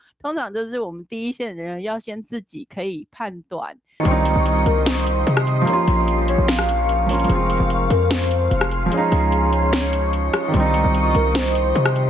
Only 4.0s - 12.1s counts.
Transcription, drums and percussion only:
4.05 closed hi-hat medium
4.25 closed hi-hat medium
4.46 closed hi-hat medium
4.66 closed hi-hat medium
4.86 snare loud
4.86 closed hi-hat medium
5.07 closed hi-hat medium
5.27 closed hi-hat medium
5.37 cross-stick medium
5.47 closed hi-hat medium
5.67 closed hi-hat medium
5.88 closed hi-hat medium
6.08 closed hi-hat medium
6.28 closed hi-hat medium
6.48 snare loud
6.48 closed hi-hat medium
6.59 cross-stick medium
6.69 closed hi-hat medium
6.89 closed hi-hat medium
7.09 closed hi-hat medium
7.09 open hi-hat medium
7.14 closed hi-hat medium
7.19 closed hi-hat medium
7.24 closed hi-hat medium
7.30 closed hi-hat medium
7.50 closed hi-hat medium
7.70 closed hi-hat medium
7.90 closed hi-hat medium
8.11 snare loud
8.11 closed hi-hat medium
8.31 closed hi-hat medium
8.51 closed hi-hat medium
8.61 cross-stick medium
8.71 closed hi-hat medium
8.92 closed hi-hat medium
9.12 closed hi-hat medium
9.32 closed hi-hat medium
9.52 closed hi-hat medium
9.73 snare loud
9.73 closed hi-hat medium
9.93 closed hi-hat loud
10.13 closed hi-hat medium
10.34 cross-stick medium
10.34 closed hi-hat medium
10.54 closed hi-hat medium
10.74 closed hi-hat medium
10.94 closed hi-hat medium
11.15 closed hi-hat medium
11.35 snare loud
11.35 closed hi-hat medium
11.55 closed hi-hat medium
11.75 closed hi-hat medium
11.86 cross-stick medium
11.96 closed hi-hat medium

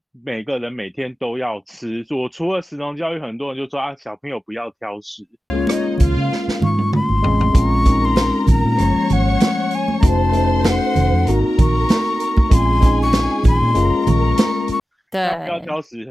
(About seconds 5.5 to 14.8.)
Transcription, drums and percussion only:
5.67 cross-stick medium
5.67 closed hi-hat medium
5.67 high conga medium
5.98 kick medium
5.98 closed hi-hat medium
5.98 low conga soft
6.32 snare soft
6.32 muted conga soft
6.48 snare soft
6.62 muted conga medium
6.62 low conga medium
6.78 high tom medium
6.93 mid tom medium
6.93 high conga medium
7.09 high conga soft
7.24 floor tom medium
7.40 floor tom medium
7.40 high conga medium
7.55 kick loud
7.55 closed hi-hat medium
7.85 kick medium
7.85 closed hi-hat medium
7.85 muted conga soft
8.16 snare loud
8.16 closed hi-hat medium
8.16 high conga medium
8.47 kick medium
8.47 closed hi-hat medium
8.47 low conga medium
8.78 closed hi-hat medium
8.78 muted conga soft
9.10 closed hi-hat medium
9.10 muted conga soft
9.10 low conga medium
9.40 snare loud
9.40 closed hi-hat medium
9.40 high conga medium
9.71 closed hi-hat medium
9.88 high conga medium
10.02 kick loud
10.02 closed hi-hat medium
10.33 closed hi-hat medium
10.33 muted conga soft
10.64 snare loud
10.64 closed hi-hat medium
10.64 high conga medium
10.95 closed hi-hat medium
10.95 low conga medium
11.27 closed hi-hat medium
11.59 kick medium
11.59 closed hi-hat medium
11.59 muted conga medium
11.59 low conga medium
11.89 snare loud
11.89 closed hi-hat medium
11.89 high conga medium
12.20 closed hi-hat medium
12.37 kick medium
12.37 high conga medium
12.51 kick loud
12.51 closed hi-hat medium
12.82 kick medium
12.82 closed hi-hat medium
12.82 muted conga soft
13.13 snare loud
13.13 closed hi-hat medium
13.13 high conga medium
13.43 kick medium
13.43 closed hi-hat medium
13.43 low conga medium
13.75 closed hi-hat medium
13.75 muted conga soft
14.07 closed hi-hat medium
14.07 muted conga medium
14.07 low conga medium
14.37 snare loud
14.37 closed hi-hat medium
14.37 high conga medium
14.68 closed hi-hat medium

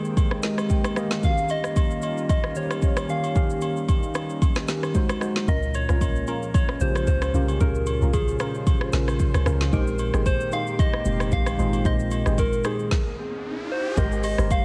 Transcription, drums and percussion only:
0.05 shaker soft
0.17 kick loud
0.17 high agogo medium
0.17 shaker medium
0.31 cross-stick medium
0.43 snare medium
0.43 shaker loud
0.58 cross-stick medium
0.58 high agogo medium
0.58 shaker medium
0.70 kick medium
0.70 shaker medium
0.84 cross-stick loud
0.84 high agogo medium
0.84 shaker medium
0.96 cross-stick loud
0.96 shaker medium
1.11 snare medium
1.11 high agogo medium
1.11 shaker medium
1.23 kick loud
1.23 shaker medium
1.38 shaker medium
1.49 high agogo medium
1.49 shaker medium
1.64 cross-stick medium
1.64 shaker medium
1.76 kick medium
1.76 high agogo medium
1.76 shaker medium
1.91 shaker medium
2.02 high agogo medium
2.02 shaker medium
2.17 shaker soft
2.29 kick loud
2.29 high agogo medium
2.29 shaker medium
2.44 cross-stick medium
2.55 shaker loud
2.71 cross-stick medium
2.71 high agogo medium
2.71 shaker medium
2.82 kick medium
2.82 shaker medium
2.97 cross-stick loud
2.97 high agogo medium
2.97 shaker medium
3.09 shaker medium
3.24 high agogo medium
3.24 shaker medium
3.35 kick loud
3.35 shaker medium
3.50 shaker medium
3.61 high agogo medium
3.61 shaker medium
3.77 shaker medium
3.89 kick medium
3.89 high agogo medium
3.89 shaker medium
4.03 shaker medium
4.14 cross-stick medium
4.14 high agogo medium
4.14 shaker medium
4.30 shaker soft
4.42 kick loud
4.42 high agogo medium
4.42 shaker medium
4.56 cross-stick medium
4.56 snare medium
4.56 shaker medium
4.68 snare medium
4.68 shaker loud
4.83 cross-stick medium
4.83 high agogo medium
4.83 shaker medium
4.95 kick medium
4.95 shaker medium
5.09 cross-stick loud
5.09 high agogo medium
5.09 shaker medium
5.21 cross-stick medium
5.21 shaker medium
5.36 snare medium
5.36 high agogo medium
5.36 shaker medium
5.48 kick loud
5.48 shaker medium
5.63 shaker medium
5.74 high agogo medium
5.74 shaker medium
5.89 cross-stick medium
5.89 shaker medium
6.01 kick medium
6.01 high agogo medium
6.01 shaker medium
6.16 shaker medium
6.27 high agogo medium
6.27 shaker medium
6.43 shaker soft
6.54 kick loud
6.54 high agogo medium
6.54 shaker medium
6.69 cross-stick medium
6.80 shaker loud
6.95 cross-stick medium
6.95 high agogo medium
6.95 shaker medium
7.07 kick medium
7.07 shaker medium
7.22 cross-stick loud
7.22 high agogo medium
7.22 shaker medium
7.34 shaker medium
7.48 high agogo medium
7.48 shaker soft
7.60 kick loud
7.60 shaker medium
7.75 shaker medium
7.86 high agogo medium
7.86 shaker medium
8.02 shaker medium
8.13 kick medium
8.13 high agogo medium
8.13 shaker medium
8.28 shaker medium
8.39 cross-stick medium
8.39 high agogo medium
8.39 shaker medium
8.55 shaker soft
8.67 kick loud
8.67 high agogo medium
8.67 shaker medium
8.81 cross-stick medium
8.93 snare medium
8.93 shaker loud
9.08 cross-stick medium
9.08 high agogo medium
9.08 shaker medium
9.19 kick medium
9.19 shaker medium
9.34 cross-stick medium
9.34 high agogo medium
9.34 shaker medium
9.46 cross-stick loud
9.46 shaker medium
9.61 snare medium
9.61 high agogo medium
9.61 shaker soft
9.73 kick loud
9.73 shaker medium
9.87 shaker medium
9.99 high agogo medium
9.99 shaker medium
10.14 cross-stick medium
10.14 shaker medium
10.26 kick medium
10.26 high agogo medium
10.26 shaker medium
10.40 shaker medium
10.52 high agogo medium
10.52 shaker medium
10.67 shaker soft
10.79 kick loud
10.79 high agogo medium
10.79 shaker medium
10.93 cross-stick medium
11.05 shaker loud
11.20 cross-stick medium
11.20 high agogo medium
11.20 shaker medium
11.32 kick medium
11.32 shaker medium
11.46 cross-stick medium
11.46 high agogo medium
11.46 shaker medium
11.59 shaker medium
11.73 high agogo medium
11.73 shaker medium
11.85 kick loud
11.85 shaker medium
12.00 shaker medium
12.11 high agogo medium
12.11 shaker medium
12.26 cross-stick medium
12.26 shaker medium
12.38 kick medium
12.38 high agogo medium
12.38 shaker medium
12.53 shaker medium
12.64 cross-stick medium
12.64 high agogo medium
12.64 shaker medium
12.79 shaker soft
12.91 kick loud
12.91 snare medium
13.97 kick loud
13.97 shaker medium
14.12 shaker medium
14.23 open hi-hat medium
14.23 high agogo medium
14.23 shaker medium
14.38 cross-stick medium
14.38 shaker medium
14.51 kick medium
14.51 high agogo medium
14.51 shaker medium

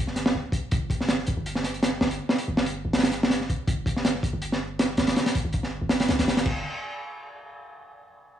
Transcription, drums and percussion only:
0.07 snare soft
0.16 snare soft
0.16 closed hi-hat medium
0.26 snare loud
0.52 kick medium
0.52 closed hi-hat medium
0.71 kick loud
0.71 closed hi-hat medium
0.90 kick medium
0.90 closed hi-hat medium
1.01 snare soft
1.09 snare loud
1.09 closed hi-hat medium
1.19 snare soft
1.27 kick loud
1.27 closed hi-hat medium
1.46 closed hi-hat medium
1.55 snare medium
1.64 snare soft
1.64 closed hi-hat medium
1.74 closed hi-hat soft
1.83 snare loud
1.83 closed hi-hat medium
2.01 snare loud
2.11 closed hi-hat medium
2.29 snare loud
2.38 closed hi-hat medium
2.57 snare loud
2.66 closed hi-hat medium
2.93 snare medium
2.93 closed hi-hat medium
2.99 snare medium
2.99 closed hi-hat medium
3.03 snare loud
3.03 closed hi-hat medium
3.12 snare medium
3.12 closed hi-hat medium
3.23 snare loud
3.30 snare loud
3.30 closed hi-hat medium
3.41 snare soft
3.50 kick medium
3.50 closed hi-hat medium
3.68 kick loud
3.68 closed hi-hat medium
3.86 kick loud
3.86 closed hi-hat medium
3.97 snare medium
4.05 snare loud
4.05 closed hi-hat medium
4.15 snare soft
4.23 kick medium
4.23 closed hi-hat medium
4.42 closed hi-hat medium
4.52 snare medium
4.79 snare loud
4.79 closed hi-hat loud
4.97 snare loud
4.97 closed hi-hat medium
5.07 snare loud
5.07 closed hi-hat medium
5.16 snare loud
5.16 closed hi-hat medium
5.26 snare loud
5.26 closed hi-hat medium
5.35 kick loud
5.35 closed hi-hat medium
5.53 kick medium
5.53 closed hi-hat medium
5.63 snare soft
5.89 snare loud
5.89 closed hi-hat medium
6.00 snare loud
6.00 closed hi-hat medium
6.08 snare loud
6.08 closed hi-hat medium
6.19 snare loud
6.19 closed hi-hat medium
6.28 snare medium
6.28 closed hi-hat medium
6.37 snare loud
6.37 closed hi-hat medium
6.46 kick loud
6.46 crash medium

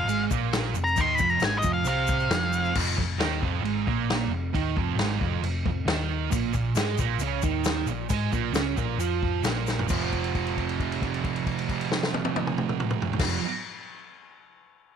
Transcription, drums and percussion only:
0.09 crash medium
0.09 shaker medium
0.31 kick medium
0.31 shaker loud
0.53 snare loud
0.53 crash medium
0.53 shaker medium
0.75 shaker loud
0.87 shaker soft
0.96 kick loud
0.96 crash medium
0.96 shaker medium
1.18 kick medium
1.18 shaker loud
1.29 shaker soft
1.40 snare loud
1.40 crash medium
1.40 shaker medium
1.62 kick medium
1.62 shaker loud
1.85 crash medium
1.85 shaker medium
2.07 kick loud
2.07 shaker loud
2.20 shaker soft
2.31 snare loud
2.31 crash medium
2.31 shaker medium
2.53 shaker medium
2.65 shaker soft
2.75 kick loud
2.75 crash loud
2.75 crash medium
2.98 kick medium
3.20 snare loud
3.20 crash medium
3.43 kick medium
3.65 crash medium
3.87 kick medium
4.10 snare loud
4.10 crash medium
4.55 kick loud
4.55 crash medium
4.77 kick loud
4.99 snare loud
4.99 crash medium
5.21 kick medium
5.43 crash medium
5.66 kick medium
5.88 snare loud
5.88 crash medium
6.32 kick loud
6.32 crash medium
6.32 shaker loud
6.53 kick medium
6.53 shaker medium
6.75 snare loud
6.75 crash medium
6.75 shaker loud
6.98 kick medium
6.98 shaker medium
7.19 crash medium
7.19 shaker loud
7.42 kick loud
7.42 shaker medium
7.64 snare loud
7.64 crash medium
7.64 shaker loud
7.87 shaker medium
8.09 kick loud
8.09 crash medium
8.09 shaker loud
8.32 kick medium
8.32 shaker medium
8.54 snare loud
8.54 crash medium
8.54 shaker medium
8.77 kick medium
8.77 shaker medium
9.00 crash medium
9.00 shaker medium
9.23 kick medium
9.44 snare loud
9.44 crash medium
9.44 shaker loud
9.67 snare medium
9.67 shaker medium
9.79 floor tom medium
9.88 kick loud
9.88 crash medium
9.88 shaker medium
10.12 kick medium
10.12 crash medium
10.24 crash soft
10.35 kick medium
10.35 crash soft
10.47 crash soft
10.57 kick medium
10.57 crash medium
10.69 crash medium
10.80 kick medium
10.80 crash soft
10.92 crash medium
11.02 kick medium
11.02 crash medium
11.14 crash medium
11.24 kick medium
11.24 crash medium
11.36 crash soft
11.46 kick medium
11.46 crash medium
11.59 crash medium
11.69 kick medium
11.69 crash medium
11.81 crash medium
11.92 snare medium
12.03 snare loud
12.14 high tom medium
12.25 high tom loud
12.36 high tom loud
12.47 mid tom loud
12.58 mid tom loud
12.69 mid tom loud
12.80 mid tom loud
12.90 mid tom loud
13.02 floor tom loud
13.13 floor tom loud
13.19 kick loud
13.19 snare medium
13.19 crash loud

